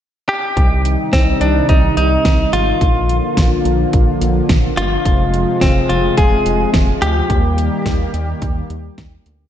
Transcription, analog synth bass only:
0.57 C2
1.13 C2
1.41 C2
1.69 C2
1.97 C2
2.25 C2
2.53 G#1
2.81 A#1
3.37 A#1
3.65 A#1
3.93 A#1
4.21 A#1
4.49 A#1
4.77 G1
5.05 F1
5.62 F1
5.90 F1
6.18 F1
6.46 F1
6.74 F1
7.02 D2
7.30 D#2
7.86 D#2
8.14 D#2
8.42 D#2
8.70 D#2
8.98 D#2
9.26 D2

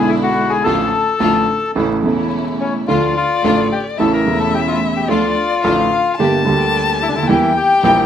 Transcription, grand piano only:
Already playing: B1 B2 D3 G#3 B3 E4
0.66 A1 A2 D3 F3 A3 F4
1.20 A1 A2 D3 F3 A3 F4
1.75 A1 A2 C#3 E3 A3 E4
2.02 E1 E2 C#3 E3 A3 E4
2.88 D2 D3 F3 A3 F4
3.44 A1 A2 D3 F3 A3 F4
3.99 A1 A2 C#3 E3 A3 E4
4.25 E1 E2 C#3 E3 A3
4.29 E4
5.09 D2 D3 F3 A3 F4
5.65 A1 A2 D3 F3 A3 F4
6.19 G1 G2 D3 G3 A#3 G4
6.45 D2 D3 G3 A#3
6.49 G4
7.08 C#2
7.15 D2
7.23 D#2
7.29 E2 E3 G3 A#3 G4
7.83 A#1 A#2 E3 G3 A#3 G4

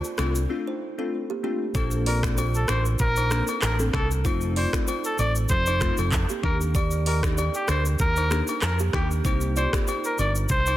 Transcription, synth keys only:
0.18 A3 C4 D4 F4
0.49 A3 C4 D4 F4
0.98 A3 C4 D4 F4
1.43 A3 C4 D4 F4
1.74 A#3 C4 D4 A4
2.23 A#3 C4 D4 A4
3.31 A#3 C4 D4 A4
3.79 A#3 C4 D4 A4
4.24 A3 C4 D#4 F4
4.73 A3 C4 D#4 F4
5.81 A3 C4 D#4 F4
6.43 A#3 D4 D#4 G4
7.23 A#3 D4 D#4 G4
8.31 A#3 D4 D#4 G4
8.93 A#3 D4 D#4 G4
9.24 A#3 C4 D#4 G4
9.73 A#3 C4 D#4 G4

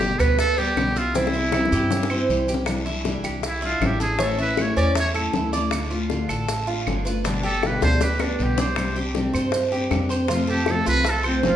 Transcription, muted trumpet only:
Already playing: G4
0.20 B4
0.40 A4
0.58 G4
0.98 F4
1.16 E4
3.48 E4
3.65 F4
3.86 G4
4.02 G#4
4.23 A4
4.41 B4
4.62 C#5
4.77 D5
5.00 C#5
7.45 A4
7.67 B4
7.83 C5
8.03 B4
8.22 D4
8.43 G4
8.60 C5
10.50 G4
10.72 A4
10.88 B4
11.10 A4
11.28 C4
11.48 F4

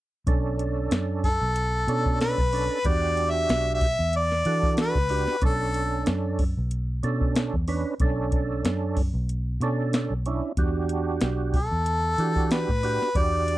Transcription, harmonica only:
1.25 A4
2.21 B4
2.87 D5
3.31 E5
3.75 E5
4.16 D5
4.81 B4
5.45 A4
11.57 A4
12.52 B4
13.17 D5

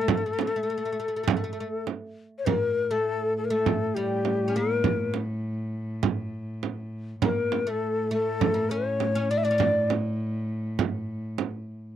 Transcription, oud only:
0.01 A3
0.17 A3
0.26 A3
0.33 A3
0.41 A3
0.47 A3
0.56 A3
0.63 A3
0.70 A3
0.78 A3
0.85 A3
0.92 A3
1.00 A3
1.08 A3
1.16 A3
1.23 A3
1.30 A3
1.37 A3
1.44 A3
1.53 A3
1.60 A3
2.46 A#3
2.91 A3
3.50 A3
3.96 G3
4.48 C#4
4.56 A#3
7.22 A#3
7.67 A3
8.11 A3
8.54 A#3
8.71 C#4
9.15 C#4
9.31 D4
9.45 D4
9.51 C#4
9.58 D4

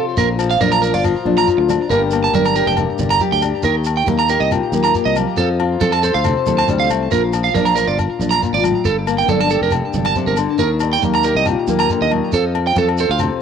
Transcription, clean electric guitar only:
0.18 A#4
0.51 F5
0.61 A#4
0.72 A#5
0.82 A#4
0.94 D5
1.38 A#5
1.58 muted clean electric guitar stroke
1.90 A#4
2.24 A5
2.35 A#4
2.46 A#5
2.56 A#4
2.67 G5
3.11 A#5
3.32 G5
3.64 A#4
3.97 G5
4.08 muted clean electric guitar stroke
4.19 A#5
4.30 A#4
4.40 D#5
4.84 A#5
5.05 D#5
5.38 A4
5.81 A4
5.92 A5
6.03 A4
6.14 F5
6.58 A5
6.79 F5
7.12 A#4
7.44 F5
7.55 A#4
7.65 A#5
7.75 A#4
7.88 D5
8.31 A#5
8.54 D5
8.85 A4
9.18 G5
9.29 A4
9.41 A5
9.51 A4
9.63 A#4
10.06 A5
10.28 A#4
10.59 A#4
10.93 G5
11.15 A#5
11.24 A#4
11.37 D#5
11.80 A#5
12.02 D#5
12.34 A4
12.67 G5
12.78 A4
13.00 A4
13.11 F5

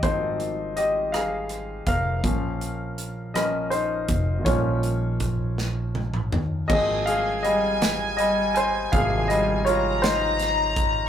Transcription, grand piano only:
Already playing: G4 G#4 D5 D#5
0.03 F3 A#3 C4 D#4 C5
0.77 G4 D#5
1.12 G#4 F5
1.87 A#4 F5
2.23 F3 A#3 C#4
3.34 F3 A#3 C#4 A#4 D#5
3.70 D#4 C5
4.45 F3 A#3 C#4 F4 C#5
6.68 F3 A#3 C4 G#4 D#5
7.06 G#4 F5
7.43 G3 D#5
8.17 G3 D#5
8.55 C5 G#5
8.92 C3 F3 A#3 G#4 F5
9.28 G3 D#5
9.65 F4 C#5
10.02 D#4 C5

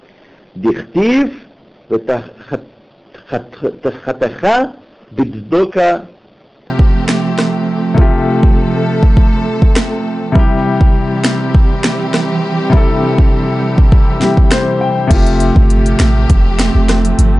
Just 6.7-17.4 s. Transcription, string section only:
Already playing: F3 A3 C4 G4
7.98 A4
10.36 E3 G3 C4 G4
15.11 F3 A3 C4 G4

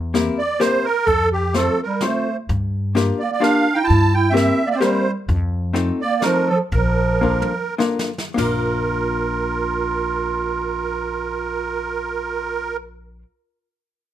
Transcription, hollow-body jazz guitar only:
0.14 A#3 C4 E4 G4 A#4
0.60 A#3 C4 E4 G4 A#4
1.54 A3 C4 F4 A4 C5
2.02 A3 C4 F4 A4 C5
2.95 A#3 D4 F4 G4 A#4
3.40 A#3 D4 F4 G4 A#4
4.33 A#3 C4 E4 G4 A#4
4.80 A#3 C4 E4 G4 A#4
5.73 A3 C4 D#4 F4 A4
6.22 A3 C4 D#4 F4 A4
7.21 A#3 D4 F4 A4 A#4
7.78 A#3 D4 F4 A4 A#4
8.34 A#3 D4 F4 A#4

